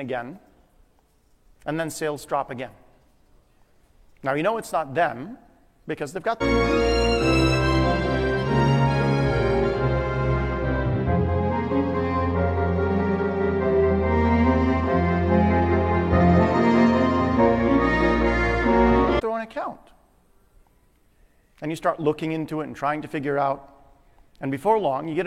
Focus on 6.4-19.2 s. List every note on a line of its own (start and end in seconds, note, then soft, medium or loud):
6.40 6.74 A#1 medium
6.40 6.74 A#2 medium
6.40 7.22 A#2 medium
6.40 7.22 F3 medium
6.40 7.21 A#3 medium
6.40 7.22 A#3 soft
6.40 6.68 C#4 medium
6.40 7.21 F4 medium
6.40 7.05 C#5 medium
6.40 7.22 C#5 medium
6.40 6.78 F5 soft
6.40 6.69 C#6 medium
6.40 7.17 F6 medium
6.47 6.59 A#3 medium
6.47 6.58 F4 soft
6.47 6.58 C#5 medium
6.57 6.69 F3 medium
6.57 6.69 C#4 medium
6.57 6.98 A#4 medium
6.57 6.68 A#4 medium
6.57 6.68 F5 medium
6.68 6.79 A#3 medium
6.68 6.79 D#4 medium
6.68 6.79 F4 soft
6.68 6.79 C#5 soft
6.68 6.79 D#6 medium
6.77 7.15 A#1 medium
6.77 7.15 A#2 medium
6.77 6.88 F3 medium
6.77 6.88 C#4 medium
6.77 7.21 F4 medium
6.77 6.88 A#4 medium
6.77 6.88 F5 medium
6.77 7.22 F5 medium
6.77 7.21 F6 loud
6.89 7.00 A#3 soft
6.89 7.00 F4 medium
6.89 7.00 C#5 soft
6.99 7.10 F3 soft
6.99 7.10 C#4 soft
6.99 7.22 A#4 medium
6.99 7.10 A#4 soft
6.99 7.10 F5 medium
7.10 7.21 A#3 medium
7.10 7.21 F4 medium
7.10 7.21 C#5 soft
7.19 7.57 C2 medium
7.19 8.47 C3 medium
7.19 7.57 C3 medium
7.19 7.30 E3 medium
7.19 8.17 G3 medium
7.19 7.30 C4 medium
7.19 8.18 E4 medium
7.19 7.61 E4 medium
7.19 7.30 G4 medium
7.19 7.30 C5 medium
7.19 8.17 C5 medium
7.19 7.61 E6 loud
7.19 8.46 G6 medium
7.31 7.41 G3 medium
7.31 7.41 E4 medium
7.31 7.42 E4 medium
7.31 7.42 E5 medium
7.40 7.51 E3 medium
7.40 8.48 G3 soft
7.40 7.51 C4 medium
7.40 7.53 G4 soft
7.40 7.53 C5 medium
7.50 7.62 G3 medium
7.50 7.62 E4 medium
7.50 7.63 E4 medium
7.50 7.63 E5 medium
7.61 7.99 C2 medium
7.61 7.99 C3 medium
7.61 7.72 E3 medium
7.61 7.72 C4 medium
7.61 7.83 C4 medium
7.61 7.73 G4 soft
7.61 8.47 C5 medium
7.61 7.73 C5 medium
7.61 7.83 C6 medium
7.72 7.83 G3 medium
7.72 7.83 E4 soft
7.72 7.83 E4 medium
7.72 7.83 E5 medium
7.82 7.93 E3 soft
7.82 8.05 F3 medium
7.82 7.93 C4 soft
7.82 8.23 G4 medium
7.82 7.94 G4 soft
7.82 7.94 C5 soft
7.82 8.04 F5 medium
7.92 8.04 G3 soft
7.92 8.04 E4 medium
7.92 8.04 E4 soft
7.92 8.04 E5 medium
8.03 8.41 C2 medium
8.03 8.41 C3 medium
8.03 8.14 E3 medium
8.03 8.36 G3 medium
8.03 8.14 C4 medium
8.03 8.14 G4 medium
8.03 8.14 C5 medium
8.03 8.47 E5 medium
8.03 8.36 G5 medium
8.14 8.25 G3 soft
8.14 8.25 E4 soft
8.14 8.25 E4 medium
8.14 8.25 E5 soft
8.24 8.35 E3 soft
8.24 8.35 C4 soft
8.24 8.47 G4 soft
8.24 8.35 G4 soft
8.24 8.35 C5 medium
8.34 8.45 G3 medium
8.34 8.47 C4 medium
8.34 8.45 E4 medium
8.34 8.46 E4 medium
8.34 8.46 E5 soft
8.34 8.47 C6 medium
8.45 8.83 C#2 medium
8.45 9.32 C#3 medium
8.45 8.83 C#3 medium
8.45 8.55 G#3 medium
8.45 10.64 G#3 medium
8.45 8.88 A#3 medium
8.45 8.55 C#4 medium
8.45 10.63 F4 medium
8.45 8.56 G#4 medium
8.45 8.55 A#4 medium
8.45 9.75 C#5 medium
8.45 8.87 A#5 loud
8.45 10.58 F6 medium
8.55 8.67 F3 soft
8.55 8.67 A#3 soft
8.55 8.67 F4 medium
8.55 8.66 A#4 medium
8.66 8.77 G#3 medium
8.66 8.77 C#4 soft
8.66 9.76 C#4 soft
8.66 8.78 G#4 soft
8.66 8.76 A#4 soft
8.76 8.88 F3 medium
8.76 8.88 A#3 medium
8.76 8.88 F4 soft
8.76 8.87 A#4 soft
8.88 9.26 C#2 medium
8.88 9.26 C#3 medium
8.88 8.98 G#3 soft
8.88 9.31 G#3 medium
8.88 8.98 C#4 medium
8.88 9.51 G#4 medium
8.88 8.98 G#4 medium
8.88 8.97 A#4 soft
8.88 9.30 G#5 medium
8.98 9.09 F3 medium
8.98 9.09 A#3 soft
8.98 9.09 F4 soft
8.98 9.08 A#4 soft
9.09 9.20 G#3 soft
9.09 9.20 C#4 soft
9.09 9.20 G#4 soft
9.09 9.20 A#4 soft
9.09 9.76 C#5 soft
9.19 9.31 F3 soft
9.19 9.30 A#3 medium
9.19 9.31 F4 soft
9.19 9.29 A#4 soft
9.29 9.69 A#1 medium
9.29 9.75 A#2 medium
9.29 9.69 A#2 medium
9.29 9.63 G3 medium
9.29 9.41 G#3 soft
9.29 9.41 C#4 soft
9.29 9.40 G#4 medium
9.29 9.39 A#4 medium
9.29 9.62 G5 medium
9.40 9.52 F3 soft
9.40 9.52 A#3 soft
9.40 9.52 F4 soft
9.40 9.50 A#4 soft
9.51 9.63 G#3 soft
9.51 9.63 C#4 soft
9.51 10.64 F4 soft
9.51 9.62 G#4 soft
9.51 10.17 G#4 soft
9.51 9.61 A#4 soft
9.62 9.74 F3 soft
9.62 9.69 F3 medium
9.62 9.74 A#3 soft
9.62 9.73 F4 soft
9.62 9.74 A#4 soft
9.62 9.74 F5 medium
9.73 10.13 C2 medium
9.73 10.61 C3 medium
9.73 10.13 C3 medium
9.73 10.83 C3 medium
9.73 9.82 G#3 soft
9.73 9.84 C4 soft
9.73 9.84 G#4 soft
9.73 10.84 C5 medium
9.83 9.95 F3 soft
9.83 9.94 G#3 soft
9.83 9.96 F4 soft
9.83 9.96 C5 soft
9.95 10.06 G#3 soft
9.95 10.07 C4 soft
9.95 10.91 C4 soft
9.95 10.07 G#4 soft
10.06 10.18 F3 soft
10.06 10.17 G#3 soft
10.06 10.18 F4 soft
10.06 10.18 C5 soft
10.17 10.58 C2 medium
10.17 10.57 C3 medium
10.17 10.28 G#3 soft
10.17 10.28 C4 soft
10.17 10.28 G#4 soft
10.17 10.64 G#4 soft
10.28 10.40 F3 soft
10.28 10.38 G#3 soft
10.28 10.39 F4 soft
10.28 10.40 C5 soft
10.39 10.50 G#3 soft
10.39 10.51 C4 soft
10.39 10.51 G#4 soft
10.39 12.36 C5 soft
10.51 10.62 F3 soft
10.51 10.62 G#3 soft
10.51 10.62 F4 soft
10.51 10.62 C5 soft
10.61 11.02 C2 medium
10.61 11.00 C3 medium
10.61 11.08 C3 medium
10.61 10.69 C3 soft
10.61 10.73 E3 soft
10.61 10.85 G3 soft
10.61 10.72 C4 soft
10.61 10.84 E4 soft
10.61 10.72 G4 medium
10.61 10.85 G6 medium
10.72 10.85 G3 soft
10.72 10.84 E4 soft
10.72 10.85 E4 soft
10.72 10.84 C5 soft
10.78 10.84 C3 soft
10.83 10.93 C3 medium
10.83 10.95 E3 soft
10.83 10.95 C4 soft
10.83 11.08 E4 soft
10.83 10.95 G4 soft
10.83 11.08 G4 soft
10.88 12.15 F2 medium
10.93 11.01 C3 medium
10.93 11.06 G3 soft
10.93 12.29 C4 soft
10.93 11.05 E4 soft
10.93 11.06 E4 soft
10.93 11.05 C5 soft
10.97 13.58 F4 soft
11.02 11.14 F3 medium
11.02 12.34 G#4 soft
11.02 12.29 G#4 medium
11.02 11.21 C5 medium
11.06 11.67 F2 medium
11.06 13.58 F2 medium
11.06 11.16 F3 medium
11.06 11.21 G#4 medium
11.06 11.16 G#4 medium
11.06 12.31 G#4 medium
11.06 11.16 C5 medium
11.06 12.31 C5 medium
11.06 11.13 F5 medium
11.28 11.38 F3 soft
11.28 11.38 G#4 medium
11.28 11.38 C5 medium
11.36 11.50 G#3 medium
11.36 11.49 G#5 medium
11.49 11.59 F3 soft
11.49 11.71 A#3 medium
11.49 11.59 G#4 medium
11.49 11.59 C5 medium
11.49 11.56 A#5 medium
11.70 11.80 F3 medium
11.70 11.78 C#4 medium
11.70 11.81 G#4 medium
11.70 11.80 C5 soft
11.70 11.78 C#6 medium
11.91 12.01 F3 medium
11.91 12.34 C4 medium
11.91 12.01 G#4 medium
11.91 12.02 C5 medium
11.91 12.34 C6 medium
12.13 13.54 F2 medium
12.13 12.23 F3 medium
12.13 12.23 G#4 soft
12.13 12.23 C5 medium
12.21 14.82 A#3 medium
12.26 13.58 C#4 soft
12.30 13.55 G4 soft
12.30 13.56 A#4 medium
12.30 12.49 A#4 medium
12.34 12.44 C#3 medium
12.34 12.76 F3 medium
12.34 12.44 G4 medium
12.34 14.83 G4 medium
12.34 12.45 A#4 medium
12.34 12.49 C#5 medium
12.34 13.58 C#5 medium
12.34 12.76 F5 medium
12.55 12.65 C#3 medium
12.55 12.65 G4 medium
12.55 12.66 A#4 medium
12.77 12.87 C#3 medium
12.77 13.39 G3 medium
12.77 12.87 G4 medium
12.77 12.87 A#4 medium
12.77 13.40 G5 medium
12.98 13.07 C#3 medium
12.98 13.08 G4 medium
12.98 13.08 A#4 medium
13.18 13.28 C#3 medium
13.18 13.28 G4 medium
13.18 13.28 A#4 medium
13.39 14.79 E2 medium
13.39 13.50 C#3 medium
13.39 13.49 G4 medium
13.39 13.50 A#4 medium
13.47 14.82 G3 soft
13.52 14.77 C4 medium
13.56 14.86 G4 soft
13.56 13.70 G4 medium
13.56 13.69 C5 medium
13.61 14.87 E2 medium
13.61 13.71 C3 medium
13.61 13.87 E3 medium
13.61 13.76 G4 medium
13.61 16.08 C5 medium
13.61 13.76 C5 medium
13.61 13.87 E5 medium
13.81 13.91 C3 medium
13.81 13.91 G4 medium
13.81 13.92 C5 medium
13.90 14.04 G3 medium
13.90 14.03 G5 medium
14.02 14.12 C3 medium
14.02 14.45 A#3 loud
14.02 14.13 G4 medium
14.02 14.12 C5 medium
14.02 14.45 A#5 medium
14.24 14.33 C3 medium
14.24 14.33 G4 medium
14.24 14.33 C5 soft
14.44 14.55 C3 medium
14.44 14.87 C4 loud
14.44 14.54 G4 medium
14.44 14.55 C5 medium
14.44 14.86 C6 medium
14.66 15.93 F2 medium
14.66 14.76 C3 medium
14.66 14.75 G4 medium
14.66 14.76 C5 medium
14.73 16.07 G#3 medium
14.78 17.35 C4 medium
14.82 17.38 F2 medium
14.82 16.06 F4 medium
14.82 17.34 F4 medium
14.82 15.28 F5 medium
14.86 14.96 C3 medium
14.86 15.28 F3 medium
14.86 14.96 F4 medium
14.86 15.02 F4 medium
14.86 14.96 C5 medium
14.86 15.02 C5 medium
15.06 15.17 C3 medium
15.06 15.17 F4 medium
15.06 15.16 C5 medium
15.27 15.37 C3 medium
15.27 15.90 G#3 medium
15.27 15.37 F4 medium
15.27 15.38 C5 medium
15.27 15.89 G#5 medium
15.49 15.58 C3 medium
15.49 15.59 F4 medium
15.49 15.59 C5 medium
15.69 15.80 C3 medium
15.69 15.79 F4 medium
15.69 15.80 C5 medium
15.90 17.31 F2 medium
15.90 16.00 C3 medium
15.90 16.00 F4 medium
15.90 16.00 C5 medium
15.99 17.33 A3 medium
16.03 17.35 D#4 medium
16.07 16.38 F3 loud
16.07 17.31 F4 medium
16.07 16.26 F4 medium
16.07 16.21 F4 medium
16.07 16.26 C5 medium
16.07 16.37 F5 medium
16.12 16.71 F2 medium
16.12 16.21 C3 medium
16.12 17.34 C5 medium
16.12 16.21 D#5 medium
16.12 17.34 D#5 medium
16.31 16.43 C3 medium
16.31 16.41 F4 medium
16.31 16.42 D#5 medium
16.39 16.54 A3 medium
16.39 16.53 A5 medium
16.52 16.64 C3 medium
16.52 16.95 A#3 loud
16.52 16.62 F4 medium
16.52 16.63 D#5 medium
16.52 16.95 A#5 medium
16.74 16.84 C3 medium
16.74 16.83 F4 medium
16.74 16.84 D#5 medium
16.95 17.05 C3 medium
16.95 17.37 C4 medium
16.95 17.05 F4 medium
16.95 17.05 D#5 medium
16.95 17.38 C6 loud
17.16 18.46 A#2 medium
17.16 17.26 C3 medium
17.16 17.26 F4 medium
17.16 17.27 D#5 medium
17.24 18.50 A#3 medium
17.28 18.55 C#4 medium
17.33 18.64 F4 medium
17.33 17.46 F4 medium
17.38 18.64 A#1 medium
17.38 17.47 A#2 medium
17.38 17.66 A#3 loud
17.38 17.53 F4 medium
17.38 18.61 F4 medium
17.38 18.61 A#4 medium
17.38 18.60 C#5 medium
17.38 17.47 C#5 medium
17.38 17.53 C#5 medium
17.38 17.44 A#5 medium
17.58 17.68 A#2 medium
17.58 17.68 F4 medium
17.58 17.68 C#5 medium
17.66 17.80 C#4 loud
17.66 17.80 C#6 medium
17.79 17.89 A#2 medium
17.79 18.22 D#4 loud
17.79 17.89 F4 medium
17.79 17.90 C#5 medium
17.79 18.22 D#6 medium
18.00 18.10 A#2 medium
18.00 18.10 F4 medium
18.00 18.11 C#5 medium
18.20 18.30 A#2 medium
18.20 18.31 F4 medium
18.20 18.64 F4 loud
18.20 18.31 C#5 medium
18.20 18.64 F6 medium
18.42 18.52 A#2 medium
18.42 18.53 F4 medium
18.42 18.52 C#5 medium
18.47 19.00 A#2 medium
18.51 19.02 A#3 medium
18.56 19.04 C#4 medium
18.60 19.07 A#2 medium
18.60 19.06 F#4 medium
18.64 19.04 A#1 medium
18.64 18.93 A#3 loud
18.64 19.06 F#4 medium
18.64 19.04 F#4 medium
18.64 18.80 F#4 medium
18.64 19.05 A#4 medium
18.64 18.84 C#5 medium
18.64 19.04 C#5 medium
18.64 18.80 C#5 medium
18.64 18.93 A#5 medium
18.87 19.20 B2 medium
18.87 19.10 D#5 medium
18.92 19.20 G#3 medium
18.92 19.00 C#4 medium
18.92 19.06 C#6 medium
18.98 19.20 D4 medium
19.03 19.20 B1 medium
19.03 19.20 B2 medium
19.03 19.20 F4 medium
19.03 19.20 G#4 medium
19.03 19.20 D6 medium
19.07 19.20 D4 loud
19.07 19.20 F4 medium
19.07 19.20 G#4 medium
19.07 19.20 D5 medium
19.07 19.20 F5 medium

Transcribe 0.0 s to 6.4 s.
again, and then sales drop again. Now, you know it's not them because they've got